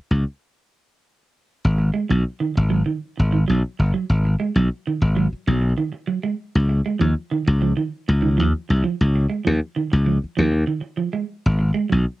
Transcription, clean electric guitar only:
1.78 muted clean electric guitar stroke
1.94 G#3
2.09 F#3
2.40 D#3
2.56 muted clean electric guitar stroke
2.70 F#3
2.86 D#3
3.17 muted clean electric guitar stroke
3.32 D#3
3.48 F#3
3.79 muted clean electric guitar stroke
3.94 F#3
4.25 muted clean electric guitar stroke
4.40 G#3
4.56 F#3
4.87 D#3
5.02 muted clean electric guitar stroke
5.16 F#3
5.47 F#3
5.62 muted clean electric guitar stroke
5.78 D#3
5.92 muted clean electric guitar stroke
6.07 F#3
6.23 G#3
6.69 muted clean electric guitar stroke
6.86 G#3
6.99 F3
7.31 D#3
7.47 muted clean electric guitar stroke
7.62 F3
7.77 D#3
8.08 muted clean electric guitar stroke
8.22 D#3
8.38 F3
8.69 muted clean electric guitar stroke
8.84 F3
9.16 muted clean electric guitar stroke
9.30 G#3
9.45 F3
9.76 D#3
9.92 muted clean electric guitar stroke
10.06 F3
10.37 F3
10.52 muted clean electric guitar stroke
10.67 D#3
10.81 muted clean electric guitar stroke
10.97 F3
11.13 G#3
11.59 muted clean electric guitar stroke
11.74 G#3
11.90 F#3

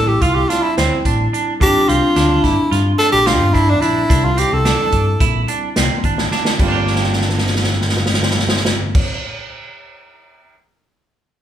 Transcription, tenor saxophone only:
0.07 G4
0.22 F4
0.35 G4
0.49 F4
0.63 E4
0.77 C4
1.62 G4
1.89 F4
2.44 E4
2.98 A4
3.12 G4
3.27 F4
3.54 E4
3.69 D4
3.81 E4
4.24 F4
4.39 G4
4.53 A4

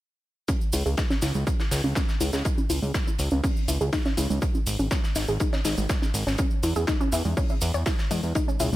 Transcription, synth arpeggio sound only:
0.48 C#4
0.73 E4
0.86 G#4
0.98 D#4
1.10 C#4
1.22 E4
1.35 G#3
1.47 C#5
1.60 C#4
1.84 C#4
1.96 C#4
2.21 E4
2.33 G#4
2.45 D#4
2.58 C#4
2.70 E4
2.82 G#3
2.94 C#5
3.07 C#4
3.32 C#4
3.44 C#4
3.68 E4
3.81 G#4
3.93 D#4
4.06 C#4
4.17 E4
4.30 G#3
4.42 C#5
4.55 C#4
4.79 C#4
4.91 C#4
5.16 D#4
5.29 G#4
5.41 D#4
5.53 C#4
5.65 D#4
5.78 G#3
5.90 C#5
6.02 C#4
6.27 C#4
6.39 C#4
6.63 E4
6.76 G#4
6.88 D#4
7.01 C#4
7.13 E4
7.25 G#3
7.37 C#5
7.50 C#4
7.74 C#5
7.86 E4
8.11 G#3
8.23 G#3
8.35 D#4
8.48 C#4
8.60 E4

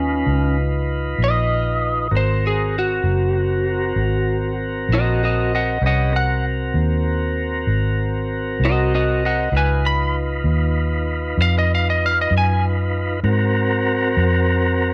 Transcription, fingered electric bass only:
Already playing: D#2
0.26 C#2
1.18 A#1
2.11 G#1
3.03 F#1
3.96 G#1
4.89 A#1
5.82 C2
6.74 D#2
7.67 G#1
8.60 C2
9.52 C#2
10.44 D#2
11.37 F2
12.31 F#2
13.24 G#2
14.17 F2

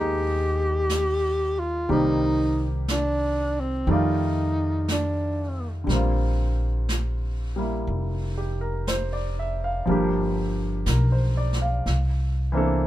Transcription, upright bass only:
Already playing: D#2
1.89 C2
3.87 F2
5.87 A#1
7.87 F1
9.87 G1
10.86 B1
11.86 C2

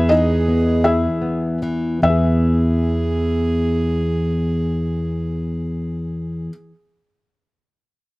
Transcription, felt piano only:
Already playing: E5
0.09 D#4 G#4 D#5
0.84 E4 G#4 E5
2.03 E5

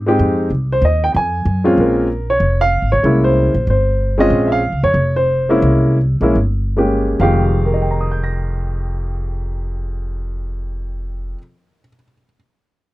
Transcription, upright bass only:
Already playing: G#2
0.19 F2
0.50 C2
0.82 D#2
1.14 F2
1.45 F#2
1.78 A#1
2.40 F1
2.82 G#1
2.93 A#1
3.04 C2
3.54 A#1
3.67 G1
4.30 A#1
4.72 C#2
4.83 F2
4.94 F1
5.62 C2
6.21 A#1
6.35 G1
7.20 F1

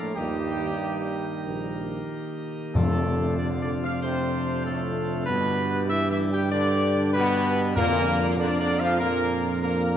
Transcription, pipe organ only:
Already playing: F3 A#3 D4 F4
0.15 D#3 D#4 G4
2.75 C3 A3 D4 F4
5.29 D3 G3 G4
7.77 F3 A#3 D4 F4

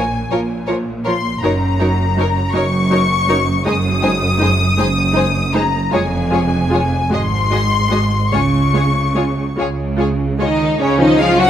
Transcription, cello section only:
Already playing: A#2
0.31 A#2
1.43 F#2
2.55 F#2
3.65 F#2
4.77 F#2
5.93 F2
7.11 G#2
8.32 C#3
9.58 C#3
10.40 D#3
10.80 C#3
11.00 D#3
11.18 F3
11.37 F#3

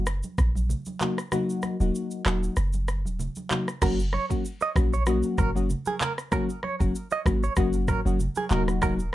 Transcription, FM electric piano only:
1.01 F#3 A#3 D#4 F#4
1.32 F#3 A#3 D#4 F#4
1.80 F#3 A#3 D#4 F#4
2.25 F#3 A#3 D#4 F#4
3.50 F#3 A#3 D#4 F#4
3.82 F#3 A#3 C#4 F#4
4.30 F#3 A#3 C#4 F#4
4.75 F#3 A#3 C#4 F#4
5.07 F#3 A#3 C#4 F#4
5.55 F#3 A#3 C#4 F#4
6.32 F#3 A#3 C#4 F#4
6.80 F#3 A#3 C#4 F#4
7.25 F#3 A#3 C#4 F#4
7.57 F#3 A#3 C#4 F#4
8.05 F#3 A#3 C#4 F#4
8.51 F#3 A#3 D#4 F#4
8.82 F#3 A#3 D#4 F#4

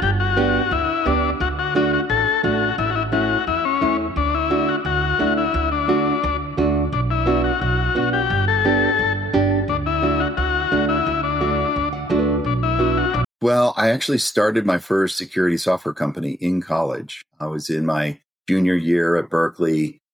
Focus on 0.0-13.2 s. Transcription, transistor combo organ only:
0.03 G4
0.20 F#4
0.72 E4
1.07 D4
1.41 F#4
1.59 F#4
1.76 F#4
1.93 F#4
2.10 A4
2.44 F#4
2.78 E4
2.90 F#4
2.95 E4
3.13 F#4
3.48 E4
3.65 C#4
4.17 D4
4.34 E4
4.69 F#4
4.86 F#4
5.38 E4
5.72 D4
6.93 D4
7.11 E4
7.44 F#4
7.61 F#4
8.13 G4
8.48 A4
9.69 D4
9.86 E4
10.20 F#4
10.37 F#4
10.89 E4
11.23 D4
12.46 D4
12.63 E4
12.97 F#4
13.14 D4

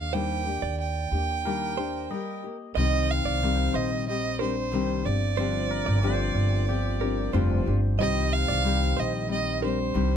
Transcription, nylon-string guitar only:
Already playing: A#3 D4 G4
0.13 D#3 G3 A#3 D4 G4
0.45 A#3 D4 G4
1.12 A#3 D4 G4
1.45 D#3 G3 A#3 D4 G4
1.77 A#3 D4 G4
2.10 G3 A#3 G4
2.44 A#3 G4
2.77 C3 D#3 G3 C4 G4
3.42 C3 D#3 G3 C4 G4
4.07 G3 C4 G4
4.40 G3 C4 D4 G4
4.72 C3 D#3 G3 C4 D4 G4
5.03 F3 C4 D4 G4
5.37 G2 D3 F3 C4 D4 G4
6.02 G2 D3 F3 C4 D4 G4
6.67 F3 C4 D4 G4
7.00 F3 C4 D4 G4
7.32 G2 D3 F3 C4 D4 G4
7.66 F3 C4 D4 G4
7.98 C3 D#3 G3 C4 G4
8.64 C3 D#3 G3 C4 G4
9.28 G3 C4 G4
9.62 G3 C4 D4 G4
9.94 C3 D#3 G3 C4 D4 G4

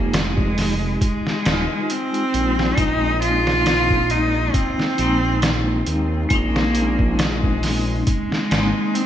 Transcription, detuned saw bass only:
Already playing: F1
1.46 D#1
2.34 A#1
2.78 A#1
4.98 A#1
5.87 D#2
6.31 A#1
8.51 G#1

